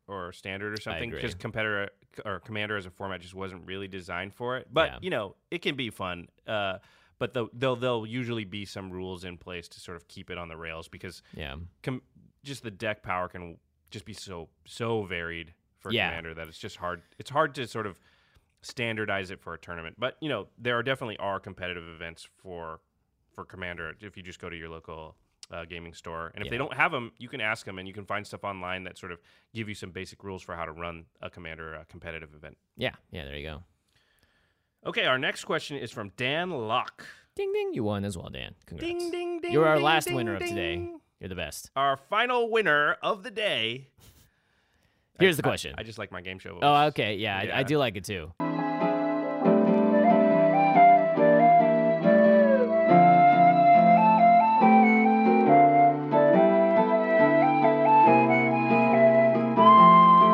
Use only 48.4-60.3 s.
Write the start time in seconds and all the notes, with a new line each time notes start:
Already playing: E3 C4 D4 G#4 C5 E5 B5
48.58 G#5
48.80 C4 D4 G#4 E5
49.01 E5
49.21 D4 G#4 C5 E5
49.41 C4 G4 A4 B4 D5
49.45 A2 G3 C4 D4 A4 B4 D5
49.66 G3 C4 D4
49.91 D5
50.04 F5
50.09 G3 C4 D4 E5
50.31 E3
50.53 G5
50.74 G3 C4 D4 F5
50.97 E5
51.13 E3 A#3 D4 G4 A#4 E5
51.19 D5 E5
51.39 F5
51.59 A#3 D4 G4 E5
51.99 A2 G3 A3 C#4 E4 G4 C#6
52.03 E4 A4 D5 E5
52.24 G3 E4
52.69 E5
52.86 D3 F3 C4 D4 E4 F4 D5 E6
52.90 C5 F5 E6
53.32 F3 C4 E4
53.55 F5
53.74 A2 F3 C4 E4
53.97 A5
54.18 F5
54.40 A5
54.57 A3 C4 G4 A4 B4 G5
54.61 B4 G5
54.83 F#5
55.05 G5
55.25 C4 F#4 A#4
55.44 D3 D4 F#4 A#4 C5
55.48 F#4 C5 F5
56.11 B3 E4 A4 D5
56.29 G3 E4 A4 B4 G5
56.33 B4 E5 G5
56.76 B3 E4 A4
56.98 E5
57.18 D3 B3 E4 A4
57.42 G5
57.62 B3 E4 A4 E5
57.86 A5
58.02 C3 A#3 E4 A#4 C5 G#5
58.06 G#4 G#5
58.29 F#5
58.51 G#5
58.69 A#3 E4 G#4
58.91 C3 E5
59.34 A#3 E4 G#4
59.56 A3 E4 G4 C6
59.76 F3 A4 E5 G5
60.20 A3 E4 G4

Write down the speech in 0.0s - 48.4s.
or standard or something because competitor or commander as a format just wasn't really designed for it. But Yeah. you know, it can be fun. Uh, but the, there'll there'll usually be some rules in place to sort of keep it on the rails because Yeah. com- just the deck power can just be so so varied for Yeah. commander that it's just hard. It's hard to sort of standardize it for a tournament. But you know, there are definitely are competitive events for for commander if you just go to your local uh, gaming store. And if they don't have them, you can ask them, and you can find stuff online that sort of give you some basic rules for how to run a commander uh, competitive event. Yeah. Yeah. There you go. Okay, our next question is from Dan Locke. Ding ding. You won as well, Dan. Congrats. Ding ding ding. You're our ding, last ding, winner of today. You're the best. Our final winner of the day. Here's the question. I just like my game show. voice. oh, okay. Yeah, I, I do like it too.